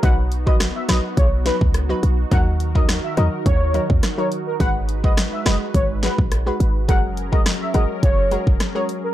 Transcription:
<<
  \new Staff \with { instrumentName = "Soft synth lead" } { \time 4/4 \key ees \minor \tempo 4 = 105 fis''16 r8 dis''16 r16 fes''16 dis''16 r16 des''16 r16 b'16 r4 r16 | ges''16 r8 ees''16 r16 fes''16 ees''16 r16 des''8. r8 des''16 r16 bes'16 | ges''16 r8 ees''16 r16 fes''16 ees''16 r16 des''16 r16 ces''16 r4 r16 | ges''16 r8 ees''16 r16 fes''16 ees''16 r16 des''8. r8 des''16 r16 bes'16 | }
  \new Staff \with { instrumentName = "Synth pluck" } { \time 4/4 \key ees \minor <fis dis' b'>16 r8 <fis dis' b'>16 r8 <fis dis' b'>16 r8. <fis dis' b'>16 r8 <fis dis' b'>16 r8 | <ges ees' bes'>16 r8 <ges ees' bes'>16 r8 <ges ees' bes'>16 r8. <ges ees' bes'>16 r8 <ges ees' bes'>16 r8 | <aes ges' ces''>16 r8 <aes ges' ces''>16 r8 <aes ges' ces''>16 r8. <aes ges' ces''>16 r8 <aes ges' ces''>16 r8 | <aes ges' bes'>16 r8 <aes ges' bes'>16 r8 <aes ges' bes'>16 r8. <aes ges' bes'>16 r8 <aes ges' bes'>16 r8 | }
  \new Staff \with { instrumentName = "Analog synth pad" } { \time 4/4 \key ees \minor << { <b fis'>1 | <ees bes'>1 | <aes ces''>1 | <ges des' bes'>1 | } \\ { dis'1~ | dis'1~ | dis'1 | aes'1 | } >> }
  \new Staff \with { instrumentName = "808-style bass" } { \clef bass \time 4/4 \key ees \minor b,,4~ b,,16 r16 bes,,16 r16 b,,8. des,8. b,,8 | ees,4~ ees,16 r16 fes,16 r16 ees,8. ees,16 r4 | aes,,4~ aes,,16 r16 ges,,16 r16 aes,,8. bes,,8. aes,,8 | ges,,4~ ges,,16 r16 aes,,16 r16 ges,,8. ges,,16 r4 | }
  \new DrumStaff \with { instrumentName = "Drums" } \drummode { \time 4/4 <hh bd>8 hh16 bd16 <hh ss sn>8 <hh ss sn>8 <hh bd>8 <hh sn>16 bd16 <hh ss>8 hh8 | <hh bd>8 hh16 bd16 <hh ss sn>8 hh8 <hh bd>8 hh16 bd16 <hh ss sn>8 hh8 | <hh bd>8 hh16 bd16 <hh ss sn>8 <hh ss sn>8 <hh bd>8 <hh sn>16 bd16 <hh ss>8 hh8 | <hh bd>8 hh16 bd16 <hh ss sn>8 hh8 <hh bd>8 hh16 bd16 <hh ss sn>8 hh8 | }
>>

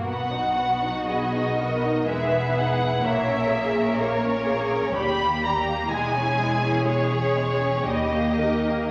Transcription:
<<
  \new Staff \with { instrumentName = "Violin section" } { \time 3/4 \key b \major \tempo 4 = 62 fis''4 dis''4 e''8 fis''8 | e''4 cis''4 b''8 ais''8 | gis''4 cis''4 dis''4 | }
  \new Staff \with { instrumentName = "Viola section" } { \time 3/4 \key b \major r4 gis'8 ais'8 b'4 | cis''8 gis'8 ais'8 gis'8 g'4 | e'4 gis'4 g'8 ais'8 | }
  \new Staff \with { instrumentName = "Violin section" } { \time 3/4 \key b \major << { fis'2 gis'4 | ais'2 g'4 | gis'2 g'4 | } \\ { b16 dis'16 b16 dis'16 b16 dis'16 b16 dis'16 gis16 b16 dis'16 e'16 | ais16 cis'16 ais16 cis'16 ais16 cis'16 ais16 cis'16 g16 ais16 g16 ais16 | gis16 cis'16 gis16 cis'16 gis16 cis'16 gis16 cis'16 g16 ais16 dis'16 ais16 | } >> }
  \new Staff \with { instrumentName = "Cello section" } { \clef bass \time 3/4 \key b \major b,2 e,4 | ais,2 dis,4 | e,2 dis,4 | }
  \new Staff \with { instrumentName = "Double bass section" } { \clef bass \time 3/4 \key b \major b,,2 e,,4 | ais,,2 dis,4 | e,,2 dis,4 | }
>>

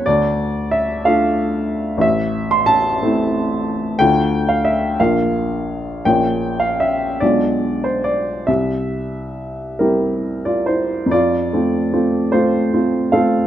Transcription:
\new Staff \with { instrumentName = "Upright piano" } { \time 6/8 \key d \minor \tempo 4. = 56 << { d''4 e''8 f''8 r4 | \key f \major e''8. c'''16 a''2 | g''8. f''16 e''8 f''4. | g''8. f''16 e''8 d''8. c''16 d''8 |
e''4. <e' bes'>8. <f' d''>16 <e' c''>8 | <f' d''>4. <f' c''>4 <a' f''>8 | } \\ { d,4. <a d' f'>4. | a,,4. <a c' e'>4. | <d, a d' f'>4. <bes,, bes d' f'>4. | <bes,, bes des' f'>4. <b,, gis d' f'>4. |
c,4. <g c' g'>4. | f,8 <a c' f'>8 <a c' f'>8 <a c'>8 <a c' f'>8 <a c' f'>8 | } >> }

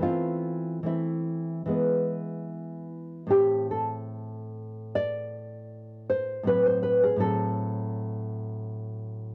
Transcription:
\new Staff \with { instrumentName = "Nylon-string guitar" } { \time 4/4 \key a \minor \tempo 4 = 76 << { f'4 e'2~ e'8 r8 | g'8 a'4. d''4. c''8 | b'16 c''16 b'16 gis'16 a'2~ a'8 r8 | } \\ { <e a c'>4 <e a c'>4 <e gis b>2 | <a, a c'>1 | <a, fis c'>4 <a, fis c'>2. | } >> }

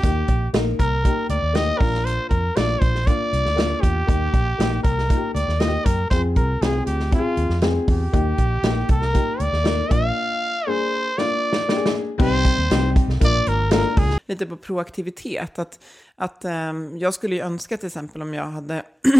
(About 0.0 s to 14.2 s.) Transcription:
<<
  \new Staff \with { instrumentName = "Trumpet" } { \time 4/4 \key ees \major \tempo 4 = 118 g'4 r8 bes'4 d''8 ees''8 bes'8 | c''8 bes'8 d''8 c''8 d''4. g'8~ | g'4. bes'4 d''8 ees''8 bes'8 | c''8 bes'8 aes'8 g'8 f'4 r8 g'8~ |
g'4. bes'4 d''4 f''8~ | f''4 c''4 d''4. r8 | c''4. r8 d''8 bes'8 bes'8 aes'8 | }
  \new Staff \with { instrumentName = "Upright piano" } { \time 4/4 \key ees \major <bes ees' g'>8. r16 <bes ees' bes'>8. r16 <bes ees' g'>8. r16 <bes ees' g'>8 <bes d' f'>8~ | <bes d' f'>8 r8 <bes d' f'>8. r16 <bes d' f'>8. r16 <bes d' f'>8. r16 | <bes ees' g'>8. r16 <bes ees' g'>8. r16 <bes ees' f' g'>8. r16 <bes ees' f' g'>8. r16 | <c' f' aes'>8. r16 <c' f' aes'>8. r16 <c' f' g' aes'>8. r16 <c' f' aes'>8. r16 |
<bes ees' g'>8. r16 <bes ees' g'>8. r16 <bes ees' g'>8. r16 <bes ees' bes'>8 <bes d' f'>8~ | <bes d' f'>8 r8 <bes d' aes'>8. r16 <bes d' f'>8. r16 <bes d' g' aes'>8. r16 | <g c' ees' g'>8. r16 <g c' ees' g'>8. r16 <bes d' f' bes'>8. r16 <bes d' f' a' bes'>8. r16 | }
  \new Staff \with { instrumentName = "Fingered electric bass" } { \clef bass \time 4/4 \key ees \major ees,8 bes,,8 bes,,8 c,8. r16 d,16 ees,8. bes,,8~ | bes,,8 f,8 bes,,8 bes,,8. r16 c,16 d,8. fes,8 | ees,8 bes,,8 bes,,8 c,8. r16 d,16 ees,8. ges,8 | f,8 c,8 c,8 d,8. r16 ees,16 f,8. fes,8 |
ees,8 bes,,8 bes,,8 c,8. r16 d,16 ees,8. bes,,8 | r1 | c,8. ees,16 c,8. c,16 bes,,8 aes,,4 des,8 | }
  \new DrumStaff \with { instrumentName = "Drums" } \drummode { \time 4/4 <hh bd>8 <hh bd>8 <hh sn>8 <hh bd>8 <hh bd>8 hh8 <hh sn>8 <hho bd>16 sn16 | hh8 <hh bd>8 <hh sn>8 <hh bd>16 sn16 <hh bd>8 hh16 sn16 <hh sn>8 <hh bd>8 | <hh bd>8 <hh bd>8 <hh sn>8 <hh bd>16 sn16 <hh bd>8 hh16 sn16 <hh sn>8 <hh bd>8 | <hh bd>8 <hh bd>8 <hh sn>8 hh16 sn16 <hh bd>8 hh16 sn16 <hh sn>8 <hho bd>8 |
<hh bd>8 <hh bd>8 <hh sn>8 <hh bd>16 sn16 <hh bd>8 hh16 sn16 <hh sn>8 <hh bd>8 | r4 r4 \tuplet 3/2 { sn8 r8 sn8 sn8 sn8 r8 } | <cymc bd>8 <hh bd>8 <hh sn>8 <hh bd>16 sn16 <hh bd>8 hh8 <hh sn>8 <hho bd>16 sn16 | }
>>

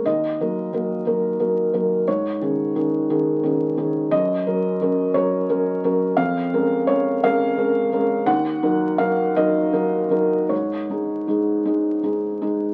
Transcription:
\new Staff \with { instrumentName = "Felt piano" } { \time 6/8 \key aes \mixolydian \tempo 4. = 58 << { ees''2. | des''4 r2 | ees''4. des''4. | f''4 des''8 f''4. |
ges''4 f''8 ees''4. | des''2~ des''8 r8 | } \\ { ees,8 <ges bes bes'>8 <ges bes bes'>8 <ges bes bes'>8 <ges bes bes'>8 <ges bes bes'>8 | aes,8 <ees des' aes'>8 <ees des' aes'>8 <ees des' aes'>8 <ees des' aes'>8 <ees des' aes'>8 | ges,8 <ges des' bes'>8 <ges des' bes'>8 <ges des' bes'>8 <ges des' bes'>8 <ges des' bes'>8 | f,8 <aes des' bes'>8 <aes des' bes'>8 <aes des' bes'>8 <aes des' bes'>8 <aes des' bes'>8 |
ees,8 <ges ees' bes'>8 <ges ees' bes'>8 <ges ees' bes'>8 <ges ees' bes'>8 <ges ees' bes'>8 | aes,8 <aes ees' aes'>8 <aes ees' aes'>8 <aes ees' aes'>8 <aes ees' aes'>8 <aes ees' aes'>8 | } >> }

